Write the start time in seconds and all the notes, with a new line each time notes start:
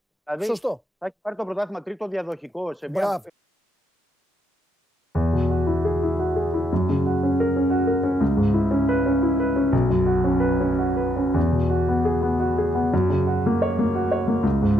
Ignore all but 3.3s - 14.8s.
5.15 E2
5.33 B2
5.50 F#4
5.67 E4
5.85 G#4
6.03 E4
6.19 F#4
6.36 G#4
6.54 E4
6.73 F#2
6.89 C#3
7.06 F#4
7.23 C#4
7.40 A#4
7.56 C#4
7.70 F#4
7.87 A#4
8.03 C#4
8.21 C#2
8.37 G#2
8.54 E4
8.71 C#4
8.89 B4
9.06 C#4
9.23 E4
9.40 B4
9.56 C#4
9.72 B1
9.90 F#2
10.06 F#4
10.24 C#4
10.40 B4
10.60 C#4
10.79 F#4
10.96 B4
11.16 C#4
11.34 E2
11.52 B2
11.70 F#4
11.89 B3
12.05 G#4
12.22 B3
12.40 F#4
12.58 G#4
12.75 B3
12.93 F#2
13.10 C#3
13.27 F#4
13.46 A#3
13.62 C#5
13.79 A#3
13.95 F#4
14.12 C#5
14.28 A#3
14.43 C#2
14.62 G#2